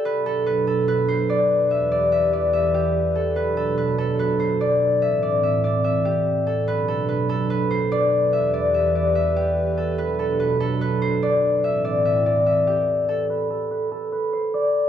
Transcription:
<<
  \new Staff \with { instrumentName = "Harp" } { \time 4/4 \key b \phrygian \tempo 4 = 145 b'8 a'8 b'8 a'8 b'8 c''8 d''8 r8 | e''8 d''8 e''8 d''8 e''8 g'4 a'8 | b'8 a'8 b'8 a'8 b'8 c''8 d''8 r8 | e''8 d''8 e''8 d''8 e''8 g'4 a'8 |
b'8 a'8 b'8 a'8 b'8 c''8 d''8 r8 | e''8 d''8 e''8 d''8 e''8 g'4 a'8 | b'8 a'8 b'8 a'8 b'8 c''8 d''8 r8 | e''8 d''8 e''8 d''8 e''8 g'4 a'8 |
b'8 a'8 b'8 a'8 b'8 c''8 d''8 r8 | }
  \new Staff \with { instrumentName = "Analog synth pad" } { \clef bass \time 4/4 \key b \phrygian << { b'1~ | b'1~ | b'1~ | b'1 |
b'1~ | b'1~ | b'1~ | b'1 |
r1 | } \\ { <b, fis d'>1 | <e, e g'>1 | <b, fis d'>1 | <a, e c'>1 |
<b, fis d'>1 | <e, e g'>1 | <b, fis d'>1 | <a, e c'>1 |
r1 | } >> }
>>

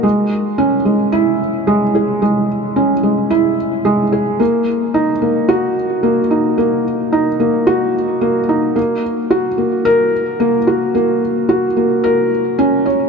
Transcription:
\new Staff \with { instrumentName = "Felt piano" } { \time 4/4 \key cis \dorian \tempo 4 = 110 gis8 r8 cis'8 gis8 e'8 r8 gis8 gis'8 | gis8 r8 cis'8 gis8 e'8 r8 gis8 gis'8 | ais8 r8 dis'8 ais8 fis'8 r8 ais8 dis'8 | ais8 r8 dis'8 ais8 fis'8 r8 ais8 dis'8 |
ais8 r8 fis'8 ais8 ais'8 r8 ais8 fis'8 | ais8 r8 fis'8 ais8 ais'8 r8 cis'8 cis''8 | }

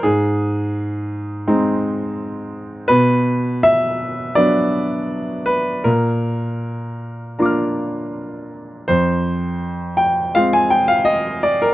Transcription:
\new Staff \with { instrumentName = "Grand piano" } { \time 4/4 \key f \dorian \tempo 4 = 82 << { aes,2 <aes c' ees'>2 | b,2 <fis b d'>2 | bes,2 <bes d' f' bes'' d''' f'''>2 | f,2 <aes c' f'>2 | } \\ { aes'2.~ aes'8 r8 | b'4 e''4 d''4. b'8 | bes'2.~ bes'8 r8 | c''4. g''8 f''16 aes''16 g''16 f''16 ees''8 d''16 bes'16 | } >> }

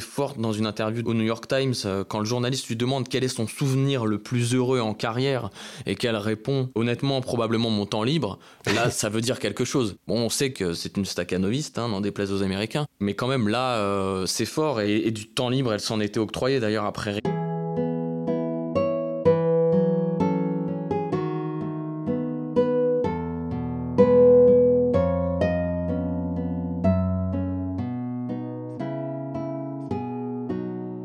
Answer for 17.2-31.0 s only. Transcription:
\new Staff \with { instrumentName = "Nylon-string guitar" } { \time 2/4 \key e \major \tempo 4 = 63 << { gis'4. cis''8 | b'4 a'8. gis'16 | fis'4. b'8 | a'4 b'4 |
cis''8 dis''4. | e''4 r4 | e'4 gis'8 fis'8 | } \\ { e8 b8 <b e'>8 e'8 | e8 fis8 <fis cis'>8 cis'8 | dis8 a8 <a b>8 b8 | e,8 b,8 <gis b>8 gis8 |
eis,8 eis8 <b cis'>8 b8 | fis,8 <a cis'>8 b,8 <b dis'>8 | cis8 <a e'>8 b,8 <fis dis'>8 | } >> }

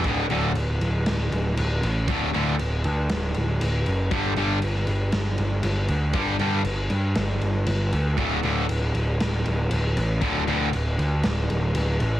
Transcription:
<<
  \new Staff \with { instrumentName = "Distorted electric guitar" } { \clef bass \time 4/4 \key g \mixolydian \tempo 4 = 118 <d, a, d>8 <d, a, d>8 r2. | <d, a, d>8 <d, a, d>8 r2. | <g, d g>8 <g, d g>8 r2. | <g, d g>8 <g, d g>8 r2. |
<d, a, d>8 <d, a, d>8 r2. | <d, a, d>8 <d, a, d>8 r2. | }
  \new Staff \with { instrumentName = "Distorted electric guitar" } { \clef bass \time 4/4 \key g \mixolydian <d, a, d>8 <d, a, d>8 r2. | <d, a, d>8 <d, a, d>8 r2. | <g, d g>8 <g, d g>8 r2. | <g, d g>8 <g, d g>8 r2. |
<d, a, d>8 <d, a, d>8 r2. | <d, a, d>8 <d, a, d>8 r2. | }
  \new Staff \with { instrumentName = "Picked electric bass" } { \clef bass \time 4/4 \key g \mixolydian d,,8 d,,8 d,,8 d,,8 d,,8 d,,8 d,,8 a,,8 | r8 d,8 d,,8 d,8 d,,8 d,,8 d,,8 fis,,8 | g,,8 g,,8 g,,8 g,,8 g,,8 g,,8 g,,8 d,8 | g,,8 g,8 g,,8 g,8 g,,8 g,,8 g,,8 d,8 |
d,,8 d,,8 d,,8 d,,8 d,,8 d,,8 d,,8 a,,8 | d,,8 d,8 d,,8 d,8 d,,8 d,,8 d,,8 a,,8 | }
  \new DrumStaff \with { instrumentName = "Drums" } \drummode { \time 4/4 <cymc bd>8 cymc8 cymc8 cymc8 <cymc sn>8 cymc8 cymc8 cymc8 | <cymc bd>8 cymc8 cymc8 cymc8 <cymc sn>8 cymc8 cymc8 cymc8 | <cymc bd>8 cymc8 cymc16 sn16 cymc8 <cymc sn>8 cymc8 cymc8 cymc8 | <cymc bd>8 cymc8 cymc8 cymc8 <cymc sn>8 cymc8 cymc8 cymc8 |
<cymc bd>8 cymc8 cymc8 cymc8 <cymc sn>8 cymc8 cymc8 cymc8 | <cymc bd>8 cymc8 cymc8 cymc8 <cymc sn>8 cymc8 cymc8 cymc8 | }
>>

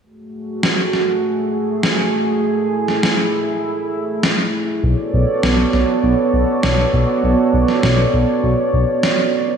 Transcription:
<<
  \new Staff \with { instrumentName = "Analog synth pad" } { \time 4/4 \key fis \minor \tempo 4 = 100 << { <a gis'>1~ | <a gis'>1 | <b fis' a' d''>1~ | <b fis' a' d''>1 | } \\ { fis'1 | e'1 | cis''1~ | cis''1 | } >> }
  \new Staff \with { instrumentName = "Analog synth bass" } { \clef bass \time 4/4 \key fis \minor r1 | r1 | b,,8 b,,8 b,,8 b,,8 b,,8 b,,8 b,,8 b,,8 | b,,8 b,,8 b,,8 b,,8 b,,8 b,,8 r4 | }
  \new DrumStaff \with { instrumentName = "Drums" } \drummode { \time 4/4 r4 sn8 sn8 r4 sn4 | r8. sn16 sn4 r4 sn4 | r4 sn8 sn8 r4 sn4 | r8. sn16 sn4 r4 sn4 | }
>>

